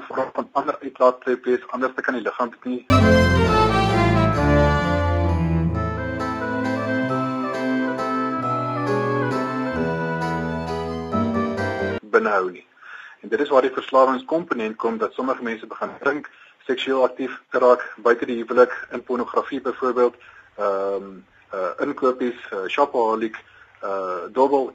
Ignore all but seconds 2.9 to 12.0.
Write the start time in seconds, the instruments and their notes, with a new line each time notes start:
Already playing: double bass section G1, cello section G2, viola section C4
2.92 oboe E5, violin section E5 E6
2.99 cello section F2, harpsichord A3 C4 F4, violin section C6
3.03 double bass section F1, harpsichord F2, viola section A3, oboe C5, violin section C5
3.25 viola section G3
3.37 oboe A#4, violin section A#4 A#5
3.43 viola section F3, harpsichord A3 D4 F4
3.47 double bass section A1, harpsichord A2, cello section A2, violin section A4 A5, oboe A4
3.70 oboe G4, violin section G4 G5
3.88 harpsichord A3 C#4 G4
3.92 double bass section A1, harpsichord A2, cello section A2, viola section G3, oboe F4, violin section F4 F5
4.15 oboe E4, violin section E4 E5
4.33 cello section D3, harpsichord A3 D4 F4
4.38 double bass section D2, harpsichord D3, viola section F3, oboe D4, violin section D4 D5
4.83 double bass section F2, cello section F3, harpsichord F3
5.29 double bass section E2, cello section E3, harpsichord E3
5.74 cello section A2, harpsichord A2, viola section C4, violin section E4 A5, oboe A4
5.97 oboe C5
6.19 harpsichord A3 C4 E4, oboe A4
6.41 oboe B4
6.64 harpsichord A3 C4 E4, oboe C5
6.76 oboe D5
6.87 oboe C5
7.08 cello section C3, harpsichord C3, oboe E5
7.43 oboe D5
7.53 harpsichord A3 C4 E4, oboe C5
7.87 oboe B4
7.98 harpsichord A3 C4 E4, oboe A4
8.31 oboe E4
8.42 cello section B2, harpsichord B2, violin section D4 G#5, viola section D4, oboe E5
8.76 oboe D5
8.87 harpsichord G#3 D4 G#4, oboe C#5
9.22 oboe B4
9.31 harpsichord C3 C4 E4 A4, cello section C3, viola section C4, violin section E4 A5, oboe A4
9.66 oboe C5
9.76 harpsichord E2, cello section E2, viola section B3, oboe B4
10.21 harpsichord B3 E4 A4, violin section B5
10.44 violin section A5
10.67 harpsichord B3 E4 G#4, violin section B5
10.89 violin section C6
11.12 harpsichord G2, cello section G2, viola section A#3, violin section E4 G5, oboe E5
11.34 cello section G2, harpsichord G2, viola section A#3, violin section E4 G5, oboe D5
11.56 cello section G2, harpsichord G2 A#3 E4 G4, viola section A#3, violin section E4 G5, oboe C5
11.79 harpsichord G2, cello section G2, viola section A#3, violin section E4 G5
11.91 oboe A#4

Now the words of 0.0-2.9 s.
vorm van ander uitlaatklep wees, anders kan die liggaam dit nie